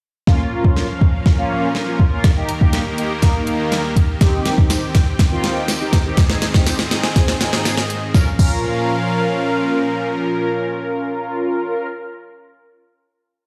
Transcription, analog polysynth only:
0.27 0.86 A#3 medium
0.27 0.86 C#4 medium
0.27 0.86 F4 loud
1.38 1.67 A#3 loud
1.38 1.68 C#4 medium
1.38 1.68 F4 loud
1.88 2.02 A#3 medium
1.88 2.02 C#4 medium
1.88 2.02 F4 medium
2.12 2.24 A#3 medium
2.12 2.24 C#4 medium
2.12 2.25 F4 loud
2.36 2.50 A#3 medium
2.36 2.51 D#4 medium
2.36 2.51 G4 medium
2.61 2.83 A#3 medium
2.61 2.83 D#4 medium
2.61 2.83 G4 loud
2.98 3.12 A#3 medium
2.98 3.12 D#4 medium
2.98 3.13 G4 loud
3.23 3.81 A#3 loud
3.23 3.82 D#4 medium
3.23 3.82 A#4 loud
4.21 4.80 D#3 loud
4.21 4.80 C4 medium
4.21 4.80 D#4 medium
4.21 4.80 G4 loud
5.32 5.61 D#3 loud
5.32 5.61 C4 medium
5.32 5.61 D#4 medium
5.32 5.61 F4 loud
5.81 5.95 D#3 medium
5.81 5.95 C4 medium
5.81 5.95 D#4 medium
5.81 5.95 G4 loud
6.05 6.18 D#3 medium
6.05 6.18 C4 medium
6.05 6.18 D#4 medium
6.05 6.18 G4 loud
6.30 6.44 C4 medium
6.30 6.44 D#4 medium
6.30 6.44 G#4 medium
6.54 6.77 C4 loud
6.54 6.77 D#4 medium
6.54 6.77 G4 loud
6.91 7.05 C4 medium
6.91 7.06 D#4 medium
6.91 7.06 G#4 loud
7.16 7.75 C4 loud
7.16 7.75 D#4 medium
7.16 7.75 G#4 loud
8.15 8.28 C#4 medium
8.15 8.28 F4 medium
8.15 8.28 A#4 medium
8.39 11.87 C#4 medium
8.39 11.87 F4 medium
8.39 11.87 A#4 medium

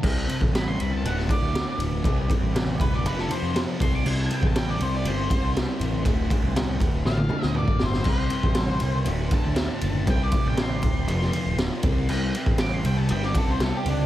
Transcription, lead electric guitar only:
0.56 0.67 B5 loud
0.67 0.81 C6 medium
0.81 0.93 B5 medium
0.93 1.04 A5 medium
1.07 1.18 F#5 medium
1.18 1.30 A5 medium
1.30 1.78 D5 loud
2.81 2.93 B4 medium
2.96 3.06 D5 medium
3.07 3.18 B4 medium
3.20 3.31 A4 medium
3.31 3.55 C5 loud
3.82 3.93 C6 loud
3.95 4.06 D6 loud
4.07 4.18 C6 medium
4.21 4.34 A5 medium
4.34 4.44 G5 medium
4.47 4.57 A5 medium
4.58 4.69 G5 loud
4.70 4.82 D5 loud
4.82 4.95 C5 medium
4.95 5.07 D5 loud
5.07 5.55 C5 loud
7.07 7.44 F5 loud
7.44 7.55 D#5 loud
7.57 7.81 D5 medium
7.84 8.07 C5 medium
8.09 9.06 C5 loud
9.34 10.06 A5 loud
10.10 10.21 G5 loud
10.23 10.46 D5 loud
10.47 10.59 G5 loud
10.62 11.58 C6 loud
12.61 12.74 D6 loud
12.74 12.85 C6 loud
12.86 12.98 G5 medium
12.98 13.10 A5 medium
13.12 13.23 G5 loud
13.25 13.36 D5 medium
13.38 13.51 A4 loud
13.51 13.62 C5 loud
13.64 13.77 A4 loud
13.77 13.87 G4 medium
13.89 14.05 D4 loud

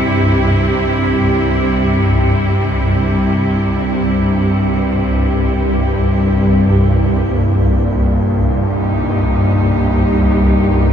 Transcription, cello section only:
0.00 7.31 C3 medium
0.00 7.31 G3 medium
0.00 7.31 E4 medium
0.00 7.30 G4 medium
7.31 10.93 A#2 medium
8.55 10.93 G4 medium
8.72 10.93 D#4 medium
8.77 10.93 G3 medium

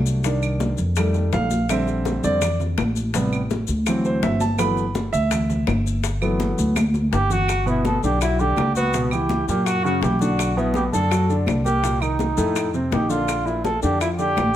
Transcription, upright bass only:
0.00 0.73 C2 medium
0.78 1.29 F2 loud
1.33 2.18 A#1 loud
2.23 2.74 F2 medium
2.78 3.62 A1 medium
3.68 4.19 D2 medium
4.22 5.07 G1 medium
5.13 5.64 D2 medium
5.68 6.52 G1 loud
6.58 7.09 D2 loud
7.13 7.97 G1 medium
8.03 8.54 B1 medium
8.57 9.42 C#2 medium
9.48 9.98 F#2 medium
10.02 10.87 B1 medium
10.93 11.44 F#2 medium
11.47 12.32 C2 medium
12.37 12.88 F2 medium
12.92 13.77 A#1 medium
13.83 14.34 F2 medium
14.38 14.55 A1 medium

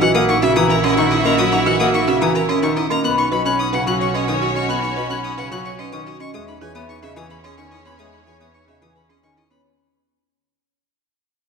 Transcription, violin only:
0.01 0.11 F#5 loud
0.15 0.25 D#6 medium
0.29 0.39 C#6 loud
0.42 0.53 E5 loud
0.56 0.66 D#6 medium
0.70 0.80 A#5 loud
0.83 0.94 D#5 loud
0.97 1.08 C#6 medium
1.11 1.21 D#5 loud
1.25 1.35 A#5 loud
1.38 1.49 D#6 medium
1.52 1.63 A#5 loud
1.66 1.77 F#5 loud
1.80 1.90 D#6 loud
1.94 2.04 C#6 medium
2.07 2.18 E5 loud
2.22 2.32 D#6 medium
2.35 2.46 A#5 medium
2.49 2.59 D#5 loud
2.62 2.73 C#6 medium
2.76 2.87 D#5 loud
2.90 3.01 A#5 loud
3.04 3.15 F#6 medium
3.18 3.28 C#6 medium
3.32 3.42 B5 loud
3.46 3.56 F#6 medium
3.59 3.69 D#6 medium
3.73 3.83 F#5 loud
3.87 3.97 F#6 medium
4.01 4.11 C#6 medium
4.14 4.25 D#5 loud
4.28 4.38 D#6 medium
4.42 4.52 D#5 medium
4.56 4.66 C#6 loud
4.69 4.80 F#6 medium
4.83 4.93 C#6 medium
4.97 5.07 B5 loud
5.10 5.21 F#6 medium
5.24 5.35 D#6 medium
5.38 5.48 F#5 loud
5.52 5.62 F#6 medium
5.65 5.76 C#6 medium
5.79 5.89 D#5 loud
5.92 6.03 D#6 medium
6.06 6.17 D#5 medium
6.20 6.31 C#6 loud
6.34 6.44 D#6 medium
6.48 6.58 B5 medium
6.61 6.72 G#5 loud
6.75 6.86 D#6 medium
6.89 7.00 C#6 loud
7.03 7.13 E5 loud
7.16 7.27 D#6 loud
7.30 7.41 B5 loud
7.44 7.54 D#5 loud
7.58 7.68 C#6 medium
7.71 7.82 D#5 loud
7.85 7.96 B5 loud
7.99 8.09 D#6 medium
8.13 8.23 B5 medium
8.26 8.37 G#5 loud
8.40 8.51 D#6 medium
8.54 8.65 C#6 medium
8.68 8.78 E5 loud
8.82 8.92 D#6 medium
8.96 9.06 B5 medium
9.10 9.20 D#5 medium
9.23 9.34 C#6 medium
9.37 9.47 D#5 medium
9.50 9.61 B5 loud

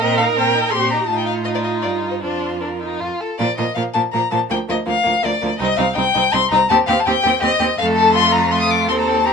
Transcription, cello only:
0.00 0.32 A#2 medium
0.36 0.69 A#2 medium
0.72 1.05 A#2 medium
1.09 1.85 A2 medium
1.84 2.25 G2 medium
2.23 3.00 F2 medium
3.01 3.09 F2 medium
3.39 3.47 A#2 medium
3.58 3.66 A#2 medium
3.76 3.84 A#2 medium
3.95 4.02 A#2 medium
4.14 4.21 A#2 medium
4.32 4.39 A#2 medium
4.50 4.58 D2 medium
4.69 4.76 D2 medium
4.87 4.95 D2 medium
5.06 5.13 D2 medium
5.24 5.32 D2 medium
5.42 5.49 D2 medium
5.61 5.68 C2 loud
5.78 5.86 C2 medium
5.96 6.04 C2 medium
6.15 6.22 C2 medium
6.33 6.40 C2 medium
6.51 6.58 C2 medium
6.70 6.77 D#2 loud
6.88 6.95 D#2 medium
7.07 7.14 D#2 medium
7.25 7.32 D#2 medium
7.42 7.50 D#2 medium
7.60 7.67 D#2 medium
7.79 8.90 F2 medium
8.88 9.32 D#2 medium

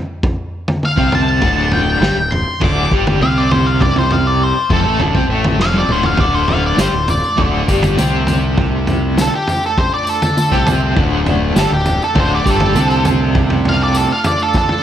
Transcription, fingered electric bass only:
0.97 1.39 C2 loud
1.42 1.98 D1 medium
2.01 2.15 G1 medium
2.15 2.44 D1 medium
2.62 2.89 D1 medium
2.92 3.19 G1 medium
3.21 4.51 C2 medium
4.70 4.84 F1 medium
4.85 4.99 A1 loud
5.00 5.14 D1 medium
5.15 5.28 C2 medium
5.29 5.57 A1 medium
5.58 5.87 F1 medium
5.88 6.17 D1 medium
6.18 6.74 D1 medium
6.78 6.92 G1 medium
6.93 7.21 D1 medium
7.38 7.66 D1 medium
7.68 7.96 G1 medium
7.98 9.28 C2 medium
10.52 10.93 C2 medium
10.96 11.52 D1 loud
11.56 11.70 G1 medium
11.71 11.99 D1 medium
12.16 12.43 D1 medium
12.46 12.73 G1 medium
12.75 14.05 C2 medium

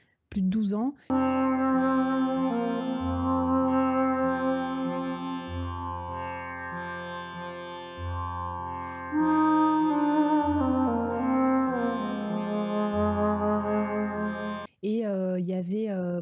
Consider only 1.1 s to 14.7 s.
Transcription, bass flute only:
1.10 2.52 C4 medium
2.50 2.82 A#3 medium
2.81 5.46 C4 medium
9.12 9.92 D#4 medium
9.90 10.62 D4 medium
10.61 10.89 C4 medium
10.88 11.22 A#3 medium
11.20 11.69 C4 medium
11.67 12.00 A#3 medium
11.99 14.66 G#3 medium

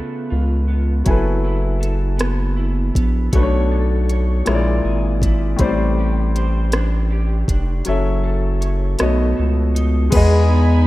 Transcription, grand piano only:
0.00 1.02 C#3 medium
0.00 1.02 A3 medium
0.00 1.04 F4 medium
0.00 1.05 B4 medium
0.00 1.03 E5 medium
1.04 3.28 F#3 medium
1.04 3.28 E4 medium
1.04 3.29 G#5 medium
1.09 3.30 A4 medium
1.09 3.31 B4 medium
3.33 4.46 B2 medium
3.33 4.46 A3 medium
3.33 4.47 D4 medium
3.33 3.41 B4 medium
3.43 4.47 C#5 medium
4.45 5.59 A#2 medium
4.45 5.59 G#3 medium
4.45 5.60 E4 medium
4.45 4.54 C#5 medium
4.55 5.61 D5 medium
5.56 7.80 A2 medium
5.56 7.81 G3 medium
5.56 7.82 C4 medium
5.61 7.83 C5 medium
5.61 7.83 D5 medium
7.85 8.99 F#3 medium
7.85 8.99 C#4 medium
7.85 9.00 A4 medium
7.85 9.00 E5 medium
8.99 10.12 B2 medium
8.99 10.12 A3 medium
8.99 10.13 C#5 medium
8.99 10.14 D#5 medium
10.10 10.87 G#3 medium
10.10 10.87 B3 medium
10.15 10.87 G#4 medium
10.15 10.87 D#5 medium

